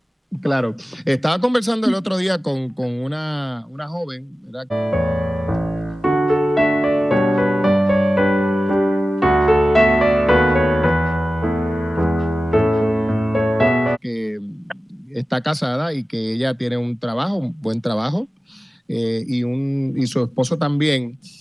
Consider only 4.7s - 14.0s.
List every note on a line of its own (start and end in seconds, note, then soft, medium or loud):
4.70 5.52 A2 soft
4.70 4.81 E4 soft
4.70 4.92 D5 medium
4.93 5.32 E2 soft
4.93 5.77 C#5 soft
5.48 5.87 A1 soft
6.04 6.57 D3 soft
6.04 6.32 F#4 medium
6.30 6.58 A4 medium
6.57 7.07 A3 soft
6.57 7.07 D4 soft
6.57 7.07 F#4 soft
6.57 6.84 E5 medium
6.84 7.11 D5 medium
7.11 7.62 B2 soft
7.11 7.60 G3 soft
7.11 7.60 D4 soft
7.11 7.60 G4 soft
7.11 7.37 C#5 medium
7.38 7.64 B4 medium
7.64 8.15 G2 soft
7.64 7.90 D5 medium
7.89 8.16 C#5 medium
8.17 8.65 G3 soft
8.17 8.65 D4 soft
8.17 8.66 G4 soft
8.17 8.95 B4 medium
8.69 9.17 G3 soft
8.69 9.17 D4 soft
8.69 9.18 G4 soft
9.22 9.73 D2 soft
9.22 9.48 F#4 medium
9.48 9.74 A4 medium
9.75 10.24 A3 soft
9.75 10.24 B3 soft
9.75 10.25 F#4 soft
9.75 10.01 E5 medium
10.01 10.28 D5 medium
10.29 10.83 D#2 medium
10.29 10.80 A3 soft
10.29 10.81 B3 soft
10.29 10.81 F#4 soft
10.29 10.56 B4 medium
10.55 10.84 C#5 medium
10.83 11.39 E2 soft
10.83 12.26 B4 medium
11.42 11.94 A3 soft
11.42 11.94 B3 soft
11.42 11.95 E4 soft
11.97 12.52 E2 soft
11.97 12.50 G#3 soft
11.97 12.51 B3 soft
11.97 12.50 E4 soft
12.53 13.07 A2 soft
12.53 13.58 C#4 soft
12.53 13.58 E4 soft
12.53 13.35 A4 medium
12.81 13.34 A3 soft
13.09 13.61 A2 soft
13.35 13.61 A3 soft
13.35 13.62 C#5 medium
13.60 13.98 B2 soft
13.60 13.85 B3 soft
13.60 13.98 G#4 soft
13.60 13.88 E5 medium
13.86 13.98 B3 soft
13.86 13.98 D5 soft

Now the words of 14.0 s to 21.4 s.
que está casada y que ella tiene un trabajo, un buen trabajo, eh, y, un, y su esposo también.